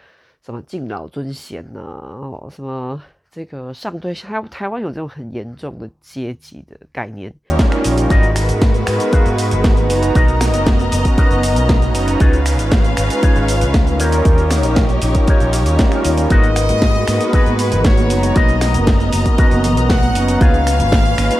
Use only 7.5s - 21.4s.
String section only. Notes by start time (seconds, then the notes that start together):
Already playing: D#4 G4 C#5
8.11 G#3 F#4 B4
10.15 B3 D#5 A#5
12.20 C#4 B4 F5
14.00 D#4 G4 C#5
16.30 G#3 F#4 B4
18.36 B3 D#5 A#5
20.41 C#4 B4 F5